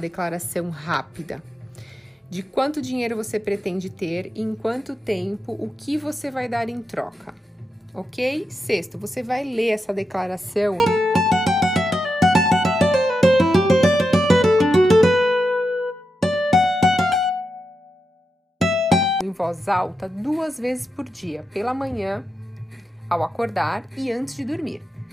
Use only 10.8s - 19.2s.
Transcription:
10.86 A4
11.15 A5
11.32 F#5
11.46 G5
11.62 F#5
11.76 E5
11.92 D#5
12.06 D5
12.22 F#5
12.35 A5
12.51 F#5
12.65 E5
12.81 D5
12.94 C5
13.10 B4
13.23 C5
13.40 E4
13.54 G4
13.70 C5
13.83 D5
14.00 C5
14.13 D5
14.30 B4
14.44 A4
14.60 D4
14.74 F#4
14.90 A4
15.03 B4
16.22 D5
16.53 F#5
16.83 F#5
16.99 F5
17.12 F#5
18.61 E5
18.91 G5

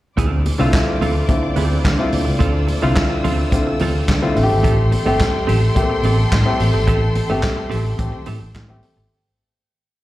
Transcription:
0.17 D2 C4 F4 A4 C5 D5 D6, kick, closed hi-hat, muted conga
0.32 muted clean electric guitar stroke
0.46 muted clean electric guitar stroke, open hi-hat, muted conga
0.58 C2 D3 A3 C4 E4 F4 A4
0.73 kick, snare, clap, closed hi-hat, high conga
0.88 muted clean electric guitar stroke
1.01 D2 C4 F4 A4, open hi-hat, low conga
1.15 muted clean electric guitar stroke
1.28 D3 A3 C4 E4 F4, muted clean electric guitar stroke, kick, closed hi-hat, muted conga
1.43 muted clean electric guitar stroke
1.56 D2 C4 F4 A4, open hi-hat
1.70 muted clean electric guitar stroke
1.84 D3, muted clean electric guitar stroke, kick, snare, clap, closed hi-hat, high conga
1.97 D3 A3 C4 E4 F4, muted clean electric guitar stroke, high conga
2.12 D2, open hi-hat, high conga
2.25 C#2, muted clean electric guitar stroke
2.39 D2 C4 F4 A4 E6, kick, closed hi-hat, muted conga
2.54 muted clean electric guitar stroke
2.67 muted clean electric guitar stroke, open hi-hat, muted conga
2.82 C2 D3 A3 C4 E4 F4 A4
2.96 kick, snare, clap, closed hi-hat, high conga
3.10 muted clean electric guitar stroke
3.24 D2 C4 F4 A4, open hi-hat, low conga
3.39 muted clean electric guitar stroke
3.52 D3 A3 C4 E4 F4, muted clean electric guitar stroke, kick, closed hi-hat, muted conga
3.67 muted clean electric guitar stroke
3.79 D2 C4 F4 A4, open hi-hat, low conga
3.95 muted clean electric guitar stroke
4.08 D3, muted clean electric guitar stroke, kick, snare, clap, closed hi-hat, high conga
4.22 D3 A3 C4 E4 F4, muted clean electric guitar stroke, high conga
4.35 A1 A3 C4 F4 A4 G5 C6, open hi-hat, high conga
4.43 G4
4.50 G#1, muted clean electric guitar stroke
4.63 A1 C4 G4 A4, kick, closed hi-hat
4.77 muted clean electric guitar stroke
4.92 muted clean electric guitar stroke, open hi-hat, muted conga
5.06 G1 A3 C4 G4 A4
5.20 kick, snare, clap, closed hi-hat, high conga
5.34 muted clean electric guitar stroke
5.47 A1 C4 G4 A4, open hi-hat, low conga
5.61 muted clean electric guitar stroke
5.75 A3 A#3 G4, muted clean electric guitar stroke, kick, closed hi-hat, muted conga
5.83 C4
5.90 muted clean electric guitar stroke
6.03 A1 C4 G4 A4, open hi-hat
6.18 muted clean electric guitar stroke
6.32 A2, muted clean electric guitar stroke, kick, snare, clap, closed hi-hat, high conga
6.46 A3 C4 G4, muted clean electric guitar stroke, high conga
6.60 A1, open hi-hat, high conga
6.74 G#1, muted clean electric guitar stroke
6.87 A1 C4 G4 A4, kick, closed hi-hat, muted conga
7.02 muted clean electric guitar stroke
7.15 muted clean electric guitar stroke, open hi-hat, muted conga
7.30 G1 A3 C4 G4 A4
7.43 kick, snare, clap, closed hi-hat, high conga
7.57 muted clean electric guitar stroke
7.70 A1 C4 G4 A4, open hi-hat, low conga
7.84 muted clean electric guitar stroke
7.98 A1 A3 C4 G4, muted clean electric guitar stroke, kick, closed hi-hat, muted conga
8.12 muted clean electric guitar stroke
8.26 A2 C4 G4 A4, open hi-hat, low conga
8.41 A1, muted clean electric guitar stroke
8.54 A2, muted clean electric guitar stroke, kick, snare, clap, closed hi-hat, high conga
8.68 A1 A3 C4 G4, muted clean electric guitar stroke, high conga
8.83 open hi-hat, high conga
8.96 G#1, muted clean electric guitar stroke

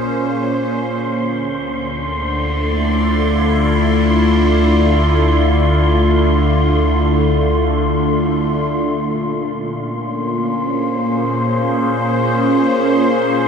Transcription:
Already playing: A#1 A#2 A#3 C#4 G#4 C5 C6
0.84 D2 D3
1.27 A3
1.53 D5
1.93 E4
2.11 F4
8.70 A#2 C6
8.98 A#3
9.02 C#4
10.08 C5
10.14 G#4

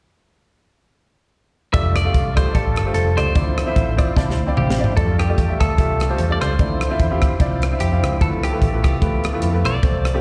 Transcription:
1.73 F1 G3 A3 D4 F4 G4 A4 D5 E5, kick, closed hi-hat
1.96 D5, cross-stick, closed hi-hat
2.04 A3 F4 G4 F5
2.14 C2, kick, closed hi-hat
2.36 A3 F4 G4 C5 D5, kick, cross-stick, closed hi-hat
2.54 A1 A3 F4 G4 A4 D5, kick, closed hi-hat
2.76 G1, cross-stick, closed hi-hat
2.85 A3 F4 G4 C5
2.94 F1 A4, closed hi-hat
3.16 C#2 A3 F4 G4 C5 D5, cross-stick, closed hi-hat
3.35 D2 D3 F3 C4 D4 E4 F4 C5 D5, kick, closed hi-hat
3.58 cross-stick, closed hi-hat
3.66 C4 E4 F4 E5
3.76 A1, kick, closed hi-hat
3.97 C4 E4 F4 D5 C6, kick, cross-stick, closed hi-hat
4.16 C2 C4 E4 F4 D5 A5, kick, snare
4.30 snare
4.39 D2
4.46 C4 E4 F4 D5 G5
4.57 A1 G4 F5, mid tom
4.70 snare
4.79 C4 E4 F4 D5 E5
4.84 floor tom
4.97 F2 G3 A3 D4 F4 G4 A4 D5, kick, closed hi-hat
5.19 G4, cross-stick, closed hi-hat
5.29 A3 F4 G4 D5
5.38 E2, kick, closed hi-hat
5.48 A3 F4 G4 E5
5.60 D2 A4, kick, cross-stick, closed hi-hat
5.78 C2 A3 F4 G4 E5, kick, closed hi-hat
6.00 cross-stick, closed hi-hat
6.09 A3 F4 G4 C5
6.18 E2, closed hi-hat
6.29 A3 F4 G4 D5
6.41 C#2 C5, cross-stick, closed hi-hat
6.59 D2 D3 F3 C4 D4 E4 F4 C5 D5, kick, closed hi-hat
6.81 cross-stick, closed hi-hat
6.90 C4 E4 F4 E5
7.00 E2, kick, closed hi-hat
7.10 C4 E4 F4 G4
7.22 D2, kick, cross-stick, closed hi-hat
7.40 C2 C4 E4 F4 D5, kick, closed hi-hat
7.62 cross-stick, closed hi-hat
7.72 C4 E4 F4 E5
7.80 F2 G4, closed hi-hat
7.92 C4 E4 F4 F5
8.02 C#2, cross-stick, closed hi-hat
8.20 D2 D3 F3 A3 B3 E4 F4 A4 B4, kick, closed hi-hat
8.44 G4, cross-stick, closed hi-hat
8.53 A3 E4 F4 B4
8.62 A1, kick, closed hi-hat
8.73 A3 E4 F4 B4
8.84 C2 G4, kick, cross-stick, closed hi-hat
9.01 D2 A3 E4 F4 B4, kick, closed hi-hat
9.24 cross-stick, closed hi-hat
9.33 A3 E4 F4 B4
9.42 F2, closed hi-hat
9.53 A3 E4 F4 B4
9.65 B1 D5, cross-stick, closed hi-hat
9.82 C2 C3 F3 A3 C4 F4 G4 C5, kick, closed hi-hat
9.88 A4
10.05 cross-stick, closed hi-hat
10.14 A3 C4 F4 G4

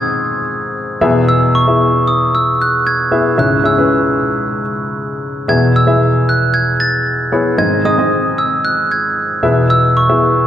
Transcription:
Already playing: G#2 D#3 C4 D#4 G#4 C5 D#5 F#5 G#6
1.01 E2 B2 B3 E4 G#4 E5
1.29 E6
1.55 C#6
1.67 B3 E4 G#4 E5
2.07 D#6
2.35 E6
2.62 F#6
2.87 G#6
3.11 B3 E4 G#4 E5
3.38 C#2 G#2 C#4 E4 G#4 E5 F#6
3.63 C#4 E4 G#4 E5 E6
3.78 C#4 E4 G#4 B4
5.48 E2 B2 B3 E4 G#4 E5 G#6
5.76 E6
5.87 B3 E4 G#4 E5
6.29 F#6
6.54 G#6
6.80 A6
7.32 B3 E4 G#4 C#5
7.58 G#2 D#3 C4 D#4 G#4 D#5 G#6
7.85 C4 D#4 G#4 D#5 D#6
7.98 C4 D#4 G#4 D#5
8.38 E6
8.65 F#6
8.92 G#6
9.43 E2 B2 B3 E4 G#4 E5
9.70 E6
9.97 C#6
10.09 B3 E4 G#4 E5

